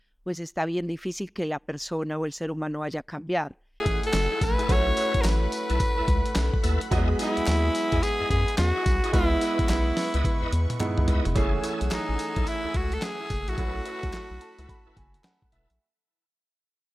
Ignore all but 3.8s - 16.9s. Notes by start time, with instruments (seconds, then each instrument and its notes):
Already playing: grand piano A3 C#4 E4 G#5, analog synth pad A3 F#5 G#5, tenor saxophone G#4
3.86 analog synth bass A1, kick, closed hi-hat
4.03 tenor saxophone A4, closed hi-hat
4.13 analog synth bass F#1, snare, clap, closed hi-hat, tambourine
4.31 tonewheel organ E4 G#4 A4
4.41 analog synth bass A#1, tenor saxophone B4, kick, closed hi-hat, tambourine
4.58 tonewheel organ E4 G#4 A4, closed hi-hat
4.68 analog synth bass B1, grand piano A3 C#4 E4 F#4, tonewheel organ E4 A4 B4, tenor saxophone C#5, analog synth pad B5, kick, closed hi-hat, tambourine
4.97 tonewheel organ E4 A4 B4, closed hi-hat, tambourine
5.14 analog synth bass A1, kick, closed hi-hat
5.21 analog synth bass A1, tenor saxophone A#4, snare, clap, closed hi-hat, tambourine
5.27 tenor saxophone B4
5.52 closed hi-hat, tambourine
5.69 analog synth bass B1, tonewheel organ E4 A4 B4, closed hi-hat
5.80 kick, closed hi-hat, tambourine
5.97 analog synth bass C#2, tonewheel organ E4 A4 B4
6.08 analog synth bass C#2, kick, closed hi-hat
6.26 closed hi-hat
6.35 analog synth bass B1, snare, clap, closed hi-hat, tambourine
6.54 kick
6.63 analog synth bass D#2, tonewheel organ E4 A4 B4, closed hi-hat, tambourine
6.81 closed hi-hat
6.91 analog synth bass E2, grand piano F#3 B3 F#4 D#5, tonewheel organ E4 G#4 D#5, analog synth pad G#4, kick, closed hi-hat, tambourine
6.97 grand piano G#3
7.19 tonewheel organ E4 G#4 D#5, tenor saxophone E4, closed hi-hat, tambourine
7.37 analog synth bass D#2, closed hi-hat
7.46 analog synth bass D#2, snare, clap, closed hi-hat, tambourine
7.75 closed hi-hat, tambourine
7.92 analog synth bass E2, tonewheel organ E4 G#4 D#5, kick, closed hi-hat
8.03 tenor saxophone G#4, closed hi-hat, tambourine
8.20 analog synth bass F#2, tonewheel organ E4 G#4 D#5
8.30 analog synth bass F#2, tenor saxophone G#4, kick, closed hi-hat
8.48 closed hi-hat
8.57 analog synth bass E2, tenor saxophone F#4, snare, clap, closed hi-hat, tambourine
8.75 tonewheel organ E4 G#4 D#5
8.86 analog synth bass C2, kick, closed hi-hat, tambourine
9.03 tonewheel organ E4 G#4 D#5, closed hi-hat
9.13 analog synth bass C#2, grand piano G#3 B3 E4 D#5, tenor saxophone E4, tonewheel organ E4 B4 D#5, analog synth pad B4 C#6, kick, closed hi-hat, tambourine
9.41 tonewheel organ E4 B4 D#5, closed hi-hat, tambourine
9.59 analog synth bass B1, kick, closed hi-hat
9.69 analog synth bass B1, tenor saxophone E4, snare, clap, closed hi-hat, tambourine
9.97 snare, open hi-hat, tambourine
10.14 analog synth bass C#2, tonewheel organ E4 B4 D#5, closed hi-hat
10.25 kick, closed hi-hat, high tom
10.42 analog synth bass E2, tonewheel organ E4 B4 D#5
10.52 analog synth bass E2, closed hi-hat
10.70 closed hi-hat, mid tom
10.80 grand piano G#3 B3 D#4 E4, clap, closed hi-hat, mid tom
10.98 analog synth bass C#2, mid tom
11.08 analog synth bass C#2, tonewheel organ E4 B4 D#5, closed hi-hat, floor tom
11.25 analog synth bass F1, closed hi-hat, floor tom
11.35 analog synth bass F#1, grand piano E3 A3 C#4 G#4, analog synth pad A3 F#5 G#5 E6, tonewheel organ E4 G#4 A4, kick, closed hi-hat, tambourine
11.63 tonewheel organ E4 G#4 A4, closed hi-hat, tambourine
11.81 analog synth bass B1, closed hi-hat
11.91 analog synth bass A1, tenor saxophone D#4, snare, clap, closed hi-hat, tambourine
12.09 analog synth bass A1
12.19 closed hi-hat, tambourine
12.36 analog synth bass B1, tonewheel organ E4 G#4 A4, kick, closed hi-hat
12.47 tenor saxophone E4, closed hi-hat, tambourine
12.64 analog synth bass C#2, tonewheel organ E4 G#4 A4
12.74 analog synth bass C#2, tenor saxophone F#4, kick, closed hi-hat
12.92 tenor saxophone A4, closed hi-hat
13.02 tenor saxophone G#4, snare, clap, closed hi-hat, tambourine
13.20 tonewheel organ E4 G#4 A4
13.30 analog synth bass F#1, kick, closed hi-hat, tambourine
13.48 analog synth bass A#1, tonewheel organ E4 G#4 A4, tenor saxophone F#4, closed hi-hat
13.57 analog synth bass B1, grand piano A3 C#4 E4 F#4, tonewheel organ E4 A4 B4, analog synth pad A4 B5, kick, closed hi-hat
13.86 tonewheel organ E4 A4 B4, closed hi-hat
14.03 analog synth bass C#2, kick, closed hi-hat
14.13 analog synth bass B1, snare, clap, closed hi-hat
14.31 analog synth bass B1
14.41 grand piano A5, closed hi-hat
14.59 analog synth bass C#2, tonewheel organ E4 A4 B4, closed hi-hat
14.69 grand piano B5, kick, closed hi-hat
14.86 analog synth bass F#1, tonewheel organ E4 A4 B4
14.97 analog synth bass F#1, grand piano G#5, kick, closed hi-hat
15.14 closed hi-hat
15.24 grand piano F#5, snare, clap, closed hi-hat
15.42 kick
15.52 analog synth bass E1, tonewheel organ E4 A4 B4, grand piano E5, closed hi-hat
15.70 analog synth bass A#1, closed hi-hat